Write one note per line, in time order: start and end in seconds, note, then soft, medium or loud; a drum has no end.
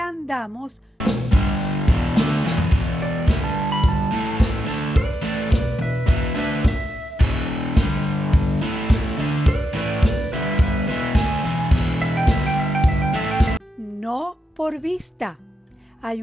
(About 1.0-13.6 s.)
1.04 1.27 E2 medium
1.04 1.27 B2 medium
1.04 snare loud
1.04 open hi-hat medium
1.31 1.87 G2 loud
1.31 1.88 D3 loud
1.31 1.88 G3 loud
1.31 kick loud
1.61 open hi-hat medium
1.88 2.16 E2 medium
1.88 2.16 B2 loud
1.88 2.16 E3 loud
1.88 kick loud
2.16 2.44 D3 medium
2.16 2.44 A3 loud
2.16 2.45 D4 loud
2.16 snare loud
2.16 open hi-hat medium
2.44 2.70 E2 loud
2.44 2.70 B2 loud
2.44 2.71 E3 loud
2.44 snare medium
2.58 floor tom medium
2.71 3.27 E2 loud
2.71 3.27 B2 loud
2.71 3.28 E3 loud
2.71 kick loud
2.71 open hi-hat medium
3.02 3.31 D5 medium
3.27 4.11 G2 medium
3.27 4.11 D3 medium
3.27 4.12 G3 loud
3.27 3.43 E5 medium
3.27 kick loud
3.27 snare loud
3.27 open hi-hat medium
3.44 3.70 A5 medium
3.72 3.85 B5 medium
3.83 kick loud
3.83 open hi-hat medium
3.88 4.41 A5 loud
4.12 4.65 A2 medium
4.12 4.67 E3 loud
4.12 4.66 A3 loud
4.40 kick loud
4.40 snare loud
4.40 open hi-hat medium
4.65 4.94 D3 loud
4.65 4.95 A3 loud
4.65 4.95 D4 loud
4.94 5.23 B4 medium
4.94 5.24 D5 loud
4.94 muted overdriven electric guitar stroke medium
4.94 kick loud
4.94 open hi-hat medium
5.22 5.50 A2 medium
5.22 5.51 E3 medium
5.22 5.51 A3 loud
5.22 5.51 B4 medium
5.22 5.51 D5 medium
5.50 5.74 E2 medium
5.50 5.74 B2 medium
5.50 5.79 B4 medium
5.50 5.80 D5 medium
5.50 kick loud
5.50 snare loud
5.50 open hi-hat medium
5.79 6.02 E2 medium
5.79 6.03 B2 medium
5.79 6.07 B4 medium
5.79 6.07 E5 medium
6.06 6.35 E2 medium
6.06 6.34 B2 medium
6.06 6.35 E3 loud
6.06 6.35 B4 medium
6.06 6.36 E5 medium
6.06 kick loud
6.06 open hi-hat medium
6.34 6.63 D3 medium
6.34 6.63 A3 loud
6.34 6.64 D4 medium
6.34 6.64 B4 medium
6.39 6.65 E5 medium
6.63 muted overdriven electric guitar stroke medium
6.63 kick loud
6.63 snare loud
6.63 open hi-hat medium
6.68 7.21 E5 loud
7.19 7.76 E2 loud
7.19 7.77 B2 loud
7.19 7.77 E3 loud
7.19 kick loud
7.19 crash loud
7.75 8.61 G2 medium
7.75 8.61 D3 loud
7.75 8.62 G3 loud
7.75 kick loud
7.75 snare loud
7.75 open hi-hat medium
8.33 kick loud
8.33 open hi-hat medium
8.62 9.18 A2 loud
8.62 9.18 E3 loud
8.62 9.18 A3 loud
8.90 kick loud
8.90 snare loud
8.90 open hi-hat medium
9.18 9.46 D3 medium
9.18 9.47 A3 medium
9.18 9.47 D4 loud
9.46 9.76 B4 medium
9.46 9.75 D5 loud
9.46 muted overdriven electric guitar stroke medium
9.46 kick loud
9.46 open hi-hat medium
9.73 10.02 A2 medium
9.73 10.02 E3 medium
9.73 10.03 A3 medium
9.73 10.03 B4 medium
9.78 10.04 D5 medium
10.03 10.27 E2 medium
10.03 10.27 B2 medium
10.03 10.31 B4 medium
10.03 kick loud
10.03 snare loud
10.03 open hi-hat medium
10.08 10.33 D5 medium
10.32 10.88 G2 medium
10.32 10.88 D3 medium
10.32 10.88 G3 loud
10.32 10.58 B4 medium
10.32 10.60 E5 medium
10.59 10.87 B4 medium
10.59 kick loud
10.59 open hi-hat medium
10.63 10.87 E5 medium
10.88 11.15 E2 medium
10.88 11.16 B2 medium
10.88 11.16 E3 loud
10.88 11.14 B4 medium
10.88 11.15 E5 medium
11.14 11.43 D3 medium
11.14 11.44 A3 medium
11.14 11.44 D4 loud
11.14 11.70 G#5 loud
11.14 kick loud
11.14 snare loud
11.14 open hi-hat medium
11.43 11.71 E2 medium
11.43 11.71 B2 loud
11.43 11.72 E3 loud
11.71 12.27 E2 loud
11.71 12.28 B2 loud
11.71 12.28 E3 loud
11.71 kick loud
11.71 crash loud
12.02 12.15 E5 loud
12.17 12.30 G5 loud
12.27 13.12 G2 medium
12.27 13.12 D3 loud
12.27 13.13 G3 loud
12.27 kick loud
12.27 snare loud
12.27 open hi-hat medium
12.31 12.44 E5 medium
12.46 12.58 G5 medium
12.60 12.72 E5 medium
12.75 12.87 G5 loud
12.84 kick loud
12.84 open hi-hat medium
12.88 13.01 E5 medium
13.02 13.14 G5 medium
13.13 13.57 A2 medium
13.13 13.57 E3 medium
13.13 13.57 A3 loud
13.13 13.28 E5 medium
13.31 13.43 G5 medium
13.40 kick loud
13.40 snare loud
13.40 open hi-hat medium
13.48 13.57 E5 medium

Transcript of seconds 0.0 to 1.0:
andamos,